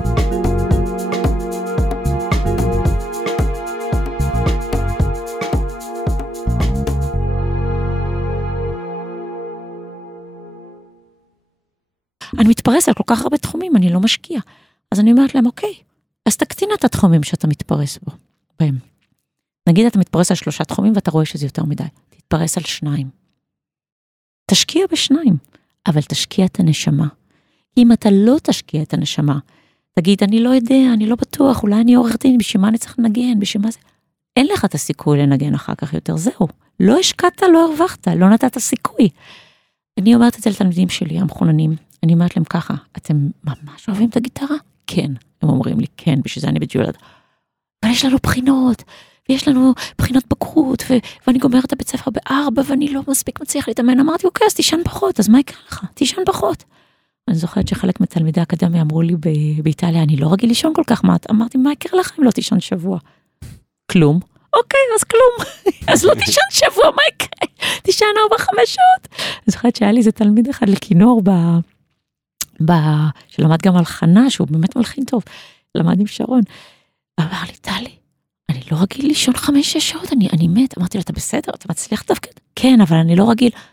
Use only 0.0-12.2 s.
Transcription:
Already playing: synth keys F#3 A#3 F4 G#4, analog synth pad A#3 F4 G#4
0.04 fretless electric bass A#1, shaker
0.17 kick, cross-stick, shaker
0.31 synth keys F#3 A#3 F4 G#4, shaker
0.44 fretless electric bass F#1, high bongo, shaker
0.58 shaker
0.70 fretless electric bass F#1, synth keys F#3 A#3 F4 G#4, kick, shaker
0.86 shaker
0.99 shaker
1.12 cross-stick, shaker
1.24 kick, high bongo, shaker
1.40 shaker
1.52 shaker
1.66 shaker
1.78 kick, shaker
1.91 high bongo
2.05 fretless electric bass C#2, shaker
2.20 shaker
2.32 kick, cross-stick, shaker
2.45 fretless electric bass F#1, synth keys F#3 A#3 F4 G#4, shaker
2.58 fretless electric bass A#1, high bongo, shaker
2.72 fretless electric bass F#1, shaker
2.85 fretless electric bass F#1, kick, shaker
3.00 shaker
3.13 shaker
3.26 cross-stick, shaker
3.39 kick, high bongo, shaker
3.55 shaker
3.67 shaker
3.80 shaker
3.93 kick, shaker
4.06 high bongo
4.19 fretless electric bass C#2, shaker
4.33 fretless electric bass A#1, shaker
4.46 kick, cross-stick, shaker
4.61 shaker
4.73 fretless electric bass F#1, high bongo, shaker
4.88 shaker
5.00 fretless electric bass F#1, kick, shaker
5.15 shaker
5.27 shaker
5.41 cross-stick, shaker
5.53 kick, high bongo, shaker
5.69 shaker
5.81 shaker
5.95 shaker
6.07 kick, shaker
6.19 high bongo
6.35 shaker
6.47 fretless electric bass A#1, shaker
6.60 kick, cross-stick, shaker
6.74 fretless electric bass C#2, shaker
6.87 fretless electric bass C#2, high bongo, shaker
7.02 shaker
7.13 fretless electric bass F#1, analog synth pad F3 A#3 G#4

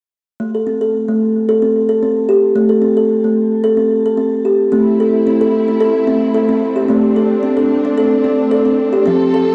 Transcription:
0.40 kalimba A3
0.55 kalimba A4
0.67 kalimba C4
0.81 kalimba A4
1.08 kalimba A3
1.49 kalimba A4
1.62 kalimba C4
1.89 kalimba A4
2.03 kalimba C4
2.29 kalimba G4
2.56 kalimba A3
2.69 kalimba A4
2.82 kalimba C4
2.97 kalimba A4
3.24 kalimba A3
3.64 kalimba A4
3.77 kalimba C4
4.06 kalimba A4
4.17 kalimba C4
4.45 kalimba G4
4.72 kalimba A3 C4, string section A3 C4 E4
5.00 kalimba A4
5.27 kalimba C4
5.41 kalimba A4
5.68 kalimba C4
5.80 kalimba A4
6.07 kalimba C4
6.34 kalimba A4
6.49 kalimba C4
6.76 kalimba G4
6.89 kalimba A3 C4, string section D4
7.16 kalimba A4
7.43 kalimba C4
7.57 kalimba A4
7.85 kalimba C4
7.98 kalimba A4
8.24 kalimba C4
8.51 kalimba A4
8.65 kalimba C4
8.93 kalimba G4
9.06 kalimba F3 C4, string section F3 A4
9.34 kalimba A4

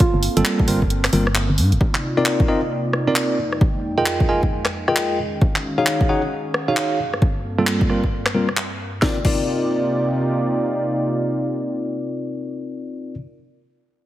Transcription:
Already playing: analog synth pad A#3 C4 A4 F5
0.00 synth pluck F4, kick, closed hi-hat
0.14 fm bass G1
0.23 open hi-hat
0.37 fm bass G1, tine electric piano G3 A#3 C4 F4 A4, closed hi-hat
0.45 clap, closed hi-hat
0.59 kick
0.68 fm bass G1, tine electric piano G3 A#3 C4 F4 A#4, open hi-hat
0.82 kick
0.90 closed hi-hat
1.04 cross-stick, clap, open hi-hat
1.13 fm bass G1, tine electric piano G3 A#3 C4 F4 A#4, open hi-hat
1.27 cross-stick
1.35 clap, closed hi-hat
1.50 fm bass G1
1.58 fm bass G2, open hi-hat
1.72 fm bass F1, closed hi-hat
1.81 analog synth pad C3 A#3 D#4 F4 D5, kick
1.95 clap
2.17 tine electric piano C4 D#4 F4 A#4 D5
2.26 clap
2.40 kick
2.48 tine electric piano C4 D#4 F4 A#4 D#5, cross-stick
2.93 cross-stick
3.07 tine electric piano C4 D#4 F4 A#4 D5
3.16 clap
3.39 analog synth pad F2 G#3 G5
3.52 cross-stick
3.61 kick
3.98 tine electric piano F4 G#4 A#4 D#5 G5
4.06 clap
4.20 kick
4.29 tine electric piano F4 G#4 A#4 D#5 G#5
4.43 kick
4.65 cross-stick, clap
4.88 tine electric piano F4 G#4 A#4 D#5 G5, cross-stick
4.96 clap
5.19 analog synth pad D#3 C#4 F#4 F5
5.42 kick
5.56 clap
5.78 tine electric piano D#4 F#4 G#4 C#5 F5
5.86 clap
6.01 kick
6.09 tine electric piano D#4 F#4 G#4 C#5 F#5
6.54 cross-stick
6.68 tine electric piano D#4 F#4 G#4 C#5 F5
6.77 clap
6.99 analog synth pad G2 A#3 C4 A4
7.14 cross-stick
7.22 kick
7.58 tine electric piano G3 A#3 C4 F4 A4
7.67 clap
7.81 kick
7.90 tine electric piano G3 A#3 C4 F4 A#4, cross-stick
8.04 kick
8.26 cross-stick, clap
8.35 tine electric piano G3 A#3 C4 F4 A#4
8.49 cross-stick
8.57 clap
9.02 analog synth pad C3 A#3 D#4 F4 G4 D5, tine electric piano C4 D#4 F4 A#4 D5, kick, snare
9.25 tine electric piano C4 D#4 F4 A#4 D5, kick, crash

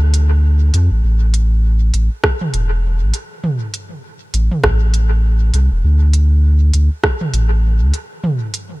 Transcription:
Already playing: sub bass D2
0.14 closed hi-hat
0.74 sub bass F2, closed hi-hat
0.91 sub bass A1
1.04 sub bass A1
1.34 closed hi-hat
1.94 sub bass A1, closed hi-hat
2.24 kick, cross-stick
2.41 mid tom
2.54 sub bass E1, closed hi-hat
3.01 sub bass A1
3.14 closed hi-hat
3.44 mid tom
3.74 closed hi-hat
4.34 sub bass A1, closed hi-hat
4.51 mid tom
4.64 sub bass A1, kick, cross-stick
4.94 closed hi-hat
5.54 sub bass C2, closed hi-hat
5.72 sub bass E1
5.84 sub bass D2
6.13 closed hi-hat
6.74 sub bass D2, closed hi-hat
7.04 kick, cross-stick
7.21 mid tom
7.33 sub bass A1, closed hi-hat
7.81 sub bass D2
7.94 closed hi-hat
8.24 mid tom
8.54 closed hi-hat

